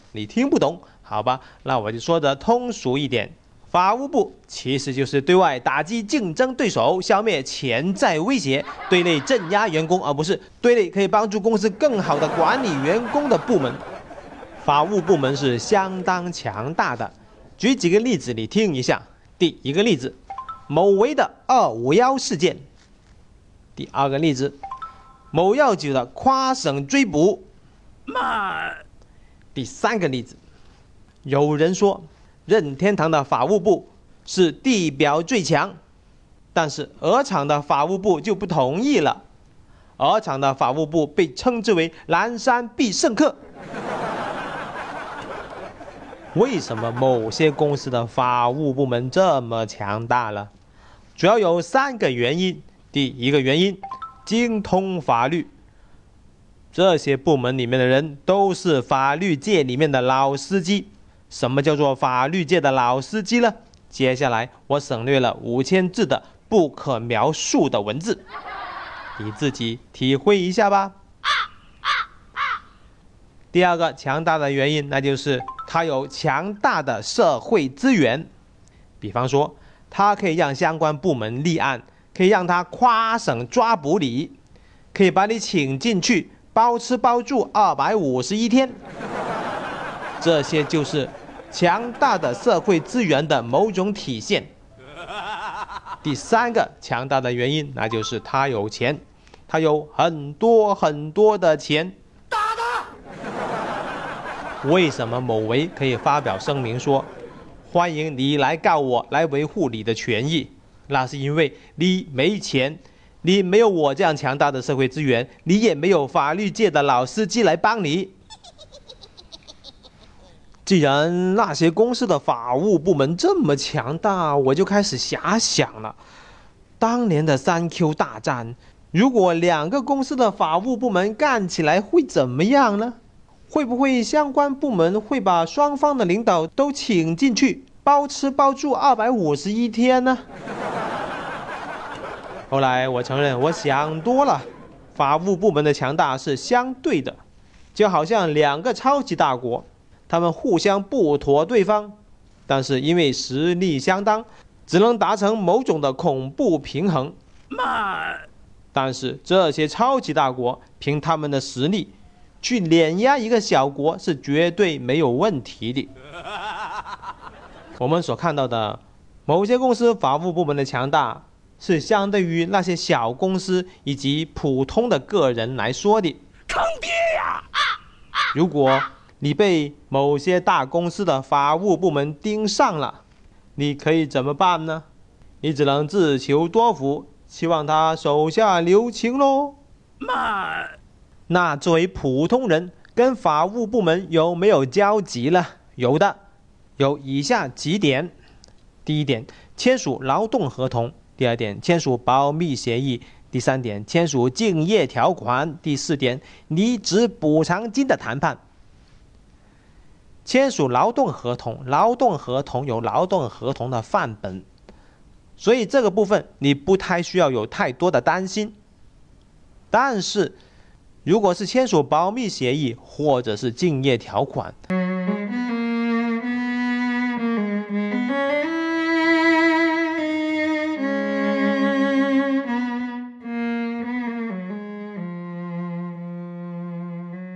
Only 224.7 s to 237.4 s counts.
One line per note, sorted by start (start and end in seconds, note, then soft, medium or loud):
224.70 225.06 F#3 medium
225.07 225.26 G#3 medium
225.30 225.47 B3 medium
225.49 226.22 A#3 medium
226.22 227.14 B3 medium
227.20 227.36 A#3 medium
227.37 227.71 G#3 medium
227.72 227.89 G#3 medium
227.92 228.09 B3 medium
228.09 228.27 C#4 medium
228.29 228.46 D4 medium
228.45 229.96 E4 loud
229.98 230.80 D#4 medium
230.79 232.04 G#3 medium
230.79 232.44 C#4 medium
232.48 232.86 B3 medium
233.24 233.80 A#3 medium
233.86 234.06 B3 medium
234.07 234.28 A#3 medium
234.31 234.52 F#3 medium
234.50 234.97 G#3 medium
234.97 236.00 F3 medium
236.01 237.12 F3 soft
237.13 237.35 F#3 soft